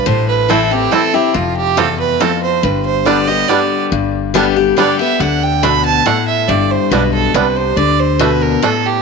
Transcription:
<<
  \new Staff \with { instrumentName = "Fiddle" } { \time 3/4 \key g \mixolydian \tempo 4 = 140 c''8 b'8 a'8 g'8 a'8 g'8 | f'8 g'8 a'8 b'8 a'8 c''8 | b'8 c''8 d''8 ees''8 d''8. r16 | \key g \major r2 d''8 e''8 |
fis''8 g''8 b''8 a''8 fis''8 e''8 | d''8 c''8 b'8 a'8 b'8 c''8 | d''8 c''8 b'8 bes'8 a'8 g'8 | }
  \new Staff \with { instrumentName = "Five-string banjo" } { \time 3/4 \key g \mixolydian r4 <a c' e'>8 r8 <a c' e'>8 r8 | r4 <a c' f'>8 r8 <a c' f'>8 r8 | r4 <g b d'>8 r8 <g b d'>8 r8 | \key g \major r4 <g b d'>8 r8 <g b d'>8 r8 |
r4 <a d'>8 r8 <a d'>8 r8 | r4 <g b d'>8 r8 <g b d'>8 r8 | r4 <a d'>8 r8 <a d'>8 r8 | }
  \new Staff \with { instrumentName = "Steel-string acoustic guitar" } { \clef bass \time 3/4 \key g \mixolydian << { r4 <e a c' e'>8 <c' e'>8 <e a c' e'>8 <c' e'>8 | r2. | r4 <d g b g'>8 <b g'>8 <d g b g'>4 | \key g \major r4 <d g b g'>8 <b g'>8 <d g b g'>8 <b g'>8 |
r2. | r2. | r2. | } \\ { a,2 r4 | f,4 e,4 f,4 | g,2 r4 | g,2 r4 |
d4 b,4 a,4 | g,4 b,4 c4 | d4 b,4 a,4 | } >> }
  \new Staff \with { instrumentName = "Upright bass" } { \clef bass \time 3/4 \key g \mixolydian a,,2. | f,,2. | g,,2. | \key g \major g,,2. |
d,2. | g,,4 b,,4 c,4 | d,2. | }
>>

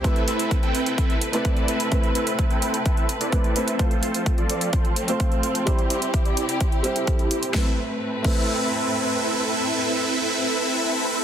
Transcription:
<<
  \new Staff \with { instrumentName = "Supersaw synth" } { \time 4/4 \key a \minor \tempo 4 = 128 <c' e' a' b' e''>8 <c' e' a' b' e''>8. <c' e' a' b' g''>8. <c' e' a' b' e''>8 r16 <c' e' a' b' d''>8. <c' e' a' b' e''>8 | <c' e' a' b' e''>8 <c' e' a' b' e''>8. <c' e' a' b' g''>8. <c' e' a' b' e''>8 r16 <c' e' a' b' d''>8. <c' e' a' b' e''>8 | <f' a' c''>8 <f' a' c''>8. <f' a' d''>8. <f' a' c''>8 r16 <f' a' c''>8. <f' a' c''>8 | <e' g' c''>8 <e' g' c''>8. <e' g' d''>8. <e' g' c''>8 r16 <e' g' a'>8. <e' g' c''>8 |
<c' e' a' b' e''>16 r4 r16 <c' e' a' b' e''>2~ <c' e' a' b' e''>8~ | <c' e' a' b' e''>1 | }
  \new Staff \with { instrumentName = "Felt piano" } { \time 4/4 \key a \minor <a c' e' b'>2~ <a c' e' b'>8. <a c' e' b'>4~ <a c' e' b'>16 | <a c' e' b'>2. <a c' e' b'>8 <a c' e' b'>8 | <a c' f' c''>2~ <a c' f' c''>8. <a c' f' c''>4~ <a c' f' c''>16 | <g c' e' c''>2~ <g c' e' c''>8 <g c' e' c''>4. |
<a c' e' b'>16 r4 r16 <a c' e' b'>2~ <a c' e' b'>8~ | <a c' e' b'>1 | }
  \new Staff \with { instrumentName = "String section" } { \time 4/4 \key a \minor <c a b'>1~ | <c a b'>1 | <f a c'>1 | <c e' g'>1 |
<a, a c' b'>1~ | <a, a c' b'>1 | }
  \new DrumStaff \with { instrumentName = "Drums" } \drummode { \time 4/4 <hh bd>16 hh16 hh16 hh16 <hh bd>16 hh16 hh16 hh16 <hh bd>16 hh16 hh16 hh16 <hh bd>16 hh16 hh16 hh16 | <hh bd>16 hh16 hh16 hh16 <hh bd>16 hh16 hh16 hh16 <hh bd>16 hh16 hh16 hh16 <hh bd>16 hh16 hh16 hh16 | <hh bd>16 hh16 hh16 hh16 <hh bd>16 hh16 hh16 hh16 <hh bd>16 hh16 hh16 hh16 <hh bd>16 hh16 hh16 hh16 | <hh bd>16 hh16 hh16 hh16 <hh bd>16 hh16 hh16 hh16 <hh bd>16 hh16 hh16 hh16 <hh bd>16 hh16 hh16 hh16 |
<bd sn>4 r8 <cymc bd>8 r4 r4 | r4 r4 r4 r4 | }
>>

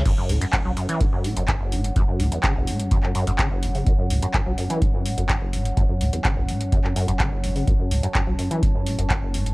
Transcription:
<<
  \new Staff \with { instrumentName = "Analog synth pad" } { \time 4/4 \key fis \minor \tempo 4 = 126 << { fis''1~ | fis''1~ | fis''1~ | fis''1 |
a''1 | } \\ { <fis cis' cis''>1~ | <fis cis' cis''>1~ | <fis cis' cis''>1~ | <fis cis' cis''>1~ |
<fis cis' cis''>1 | } >> }
  \new Staff \with { instrumentName = "Acid bass" } { \clef bass \time 4/4 \key fis \minor fis,16 fis,16 a,16 fis,16 fis,16 fis16 fis,16 e16 cis16 fis,16 a,16 fis,16 fis,16 fis,,16 a,16 fis,16 | fis,16 fis,16 a,16 e,16 cis16 fis,,16 a,16 fis,16 fis,16 fis,16 fis,16 fis,16 cis16 fis,,16 a,16 cis16 | fis,16 fis,16 a,16 fis,16 fis,16 fis16 fis,16 e16 cis16 fis,16 a,16 fis,16 fis,16 fis,,16 a,16 fis,16 | fis,16 fis,16 a,16 e,16 cis16 fis,,16 a,16 fis,16 fis,16 fis,16 fis,16 fis,16 cis16 fis,,16 a,16 cis16 |
fis,16 fis,16 a,16 fis,16 fis,16 fis16 fis,16 e16 cis16 fis,16 a,16 fis,16 fis,16 fis,,16 a,16 fis,16 | }
  \new Staff \with { instrumentName = "Sub bass" } { \clef bass \time 4/4 \key fis \minor fis,,16 r16 cis,16 r8 b,,16 r4 r16 fis,,4~ fis,,16 | fis,,16 r16 cis,16 r8 b,,16 r4 r16 fis,,4~ fis,,16 | fis,,16 r16 cis,16 r8 b,,16 r4 r16 fis,,4~ fis,,16 | fis,,16 r16 cis,16 r8 b,,16 r4 r16 fis,,4~ fis,,16 |
fis,,16 r16 cis,16 r8 b,,16 r4 r16 fis,,4~ fis,,16 | }
  \new DrumStaff \with { instrumentName = "Drums" } \drummode { \time 4/4 <cymc hh bd>8 hho16 hh16 <hc hh bd>8 hho16 hh16 <hh bd>8 hho16 hh16 <hc hh bd>8 hho16 hh16 | <hh bd>8 hho16 hh16 <hc hh bd>8 hho16 hh16 <hh bd>16 hc16 hho16 hh16 <hc hh bd>8 hho16 hho16 | <hh bd>8 hho16 hh16 <hc hh bd>8 hho16 hh16 <hh bd>8 hho16 hh16 <hc hh bd>8 hho16 hh16 | <hh bd>8 hho16 hh16 <hc hh bd>8 hho16 hh16 <hh bd>16 hc16 hho16 hh16 <hc hh bd>8 hho16 hho16 |
<hh bd>8 hho16 hh16 <hc hh bd>8 hho16 hh16 <hh bd>8 hho16 hh16 <hc hh bd>8 hho16 hh16 | }
>>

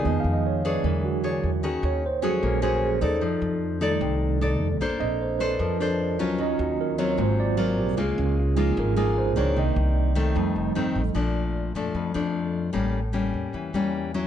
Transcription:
<<
  \new Staff \with { instrumentName = "Tine electric piano" } { \time 4/4 \key f \mixolydian \tempo 4 = 151 \tuplet 3/2 { ees''8 f''8 ees''8 } des''8 ces''8 bes'8 fis'8 r4 | r8 des''8 c''8 a'8 bes'8 c''8 aes'8 a'8~ | a'4 r2. | r8 ees''8 c''8 ces''8 bes'8 r4. |
ees''8 ges'8 bes'8 des''8 c''8 d''8 bes'8 g'8 | aes'8 des'8 f'8 aes'8 bes'8 aes'8 c''8 des''8 | ees''2. r4 | r1 |
r1 | }
  \new Staff \with { instrumentName = "Tine electric piano" } { \time 4/4 \key f \mixolydian <ees aes ces'>4. r8 <d fis gis>4. r8 | r4. <f ges aes des'>8 r2 | r4. <ees g a>8 r2 | r8 <c' d'>4. r2 |
<ges des' f'>8 r4. <ges bes c' f'>4. r8 | r4. <f bes ees'>8 r2 | <ees bes d''>2 <g a ees'>8 r4. | r1 |
r1 | }
  \new Staff \with { instrumentName = "Nylon-string guitar" } { \time 4/4 \key f \mixolydian << { <ces' ees' aes'>4. <d' aes' des''>4. <d' gis' cis''>8 r8 | <des' ges' aes'>4 r8 <des' ges' aes'>4 <des' ges' aes'>4 <ees' a' d''>8~ | <ees' a' d''>4. <ees' a' d''>4. <ees' a' d''>8 r8 | <d' a' c''>4. <d' a' c''>4 <d' a' c''>4 <ges des' f'>8~ |
<ges des' f'>4. <ges c' f'>4. <ges c' f'>4 | <aes bes f'>4. <aes bes f'>4 <aes bes f'>4 <ees bes d'>8~ | <ees bes d'>4. <ees a c'>4. <ees a c'>8 r8 | <f a d'>4. <f a d'>4 <f a d'>4. |
<g bes cis'>8 r8 <g bes cis'>4. <g bes cis'>4 <ges cis' e'>8 | } \\ { f2 e2 | ees2 bes2 | f2 c2 | bes2 f2 |
ees2 aes,2 | des2 aes,2 | c2 f,2 | bes,2 f,2 |
a,2 e2 | } >> }
  \new Staff \with { instrumentName = "Upright bass" } { \clef bass \time 4/4 \key f \mixolydian f,8 f,4. e,4. e,8 | ees,8 ees,4. bes,,4. ees,8 | f,8 f,4. c,4. f,8 | bes,,8 bes,,4. f,4. d,8 |
ees,8 ees,4. aes,,4. bes,,8 | des,8 des,4. aes,,4. des,8 | c,8 c,4. f,8 f,,8 g,,8 a,,8 | bes,,4. f,8 f,8 f,4. |
a,,4. e,8 e,8 e,4. | }
>>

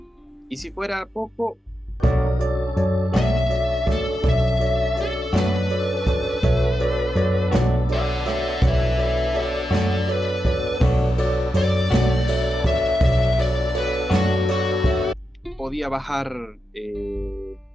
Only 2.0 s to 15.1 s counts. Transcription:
<<
  \new Staff \with { instrumentName = "Lead electric guitar" } { \time 12/8 \key b \minor \tempo 4. = 55 r4. e''4 a'8 e''4 a'8 b'4.~ | b'4. r8 <d'' fis''>8 <d'' fis''>8 <b' e''>8 <b' e''>8 <a' d''>8 <a' d''>8 b'4 | r4 d''4. e''8 e''8 d''8 b'8 fis'8 fis'4 | }
  \new Staff \with { instrumentName = "Tine electric piano" } { \time 12/8 \key b \minor <fis' a' cis'' d''>8 <fis' a' cis'' d''>8 <fis' a' cis'' d''>8 <fis' a' cis'' d''>8 <fis' a' cis'' d''>8 <fis' a' cis'' d''>8 <fis' a' cis'' d''>8 <fis' a' cis'' d''>8 <fis' a' cis'' d''>8 <fis' a' cis'' d''>8 <fis' a' cis'' d''>8 <fis' a' cis'' d''>8 | <fis' a' cis'' e''>8 <fis' a' cis'' d''>8 <fis' a' cis'' d''>8 <fis' a' cis'' d''>8 <fis' a' cis'' d''>8 <fis' a' cis'' e''>8 <fis' a' cis'' d''>8 <fis' a' cis'' d''>8 <fis' a' cis'' d''>8 <fis' a' cis'' d''>8 <fis' a' cis'' d''>8 <fis' a' cis'' d''>8 | <fis' a' cis'' d''>8 <fis' a' cis'' d''>8 <fis' a' cis'' d''>8 <fis' a' cis'' d''>8 <fis' a' cis'' e''>8 <fis' a' cis'' d''>8 <fis' a' cis'' d''>8 <fis' a' cis'' d''>8 <fis' a' cis'' d''>8 <fis' a' cis'' d''>8 <fis' a' cis'' d''>8 <fis' a' cis'' e''>8 | }
  \new Staff \with { instrumentName = "Tonewheel organ" } { \time 12/8 \key b \minor <d' dis' ais'>8 <cis' d' a'>1~ <cis' d' a'>4. | <b d' a'>1. | <b d' a'>1. | }
  \new Staff \with { instrumentName = "Clean electric guitar" } { \time 12/8 \key b \minor <b, a d' fis'>8 r4 <b, a d' fis'>8 r2 r8 <b, a d' fis'>8 r4 | r4. <b, a d' fis'>8 r2 r8 <b, a d' fis'>8 r4 | <b, a d' fis'>8 r4 <b, a d' fis'>8 r2 r8 <b, a d' fis'>8 r4 | }
  \new Staff \with { instrumentName = "Fingered electric bass" } { \clef bass \time 12/8 \key b \minor b,,4 fis,8 b,,4. b,,4. fis,4. | b,,4 fis,8 b,,4. b,,4. fis,4. | b,,4 fis,8 b,,4. b,,4. fis,4. | }
  \new DrumStaff \with { instrumentName = "Drums" } \drummode { \time 12/8 <hh bd>8 hh8 hh8 <hh sn>8 hh8 <hh bd sn>8 <hh bd>8 hh8 hh8 <hh sn>8 hh8 <hh bd>8 | <hh bd>8 hh8 hh8 <hh sn>8 hh8 <hh sn>8 <hh bd>8 hh8 hh8 <hh sn>8 hh8 <hh bd>8 | <bd cymr>8 cymr8 cymr8 <cymr sn>8 cymr8 <bd cymr>8 <bd cymr>8 cymr8 cymr8 <cymr sn>8 cymr8 <bd cymr>8 | }
>>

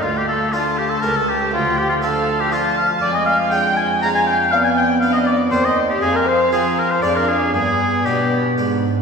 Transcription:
<<
  \new Staff \with { instrumentName = "Violin section" } { \time 3/4 \key d \phrygian \tempo 4 = 120 f''4 a''2 | g''4 f''4 a''4 | \key g \phrygian aes''4 g''4 f''4 | d''4 d''2 |
f''2 f''4 | d''2~ d''8 r8 | }
  \new Staff \with { instrumentName = "Oboe" } { \time 3/4 \key d \phrygian f'16 g'16 a'8 f'8 g'16 a'16 bes'16 a'16 g'8 | f'8 g'16 f'16 a'8. g'16 f'8 f''8 | \key g \phrygian d''16 ees''16 f''8 g''8 aes''8 bes''16 aes''16 g''8 | f''16 aes''16 g''8 f''16 ees''16 d''8 c''16 ees''16 r16 g'16 |
aes'16 bes'16 c''8 aes'8 bes'16 c''16 d''16 bes'16 aes'8 | aes'4 g'4 r4 | }
  \new Staff \with { instrumentName = "Violin section" } { \time 3/4 \key d \phrygian f'16 g'16 a'8 f'8 g'16 a'16 bes'16 a'16 g'8 | f'8 g'16 f'16 a'8. g'16 f'8 f''8 | \key g \phrygian d''16 ees''16 f''8 g''8 aes''8 bes''16 aes''16 g''8 | f''16 aes''16 g''8 f''16 ees''16 d''8 c''16 ees''16 r16 g'16 |
aes'16 bes'16 c''8 aes'8 bes'16 c''16 d''16 bes'16 aes'8 | aes'4 g'4 r4 | }
  \new Staff \with { instrumentName = "Harpsichord" } { \time 3/4 \key d \phrygian r4 <a d' f'>4 <a e'>4 | r4 <a d' f'>4 <a d' f'>4 | \key g \phrygian r4 <aes d' f'>4 <aes d' f'>4 | r4 <b d'>4 <c' g'>4 |
r4 <aes c' f'>4 <aes d' f'>4 | r4 <b d'>4 <b d'>4 | }
  \new Staff \with { instrumentName = "Harpsichord" } { \clef bass \time 3/4 \key d \phrygian d,2 cis,4 | d,2. | \key g \phrygian f,2.~ | f,2 ees,4 |
f,4 f4 f,4 | g,4 b,4 aes,4 | }
  \new Staff \with { instrumentName = "Viola section" } { \time 3/4 \key d \phrygian a2. | f2. | \key g \phrygian aes2. | b2 c'4 |
c'4 c'4 d'4 | b4 b4. r8 | }
  \new Staff \with { instrumentName = "Cello section" } { \clef bass \time 3/4 \key d \phrygian d,2 cis,4 | d,2. | \key g \phrygian f,2.~ | f,2 ees,4 |
f,4 f4 f,4 | g,4 b,4 aes,4 | }
>>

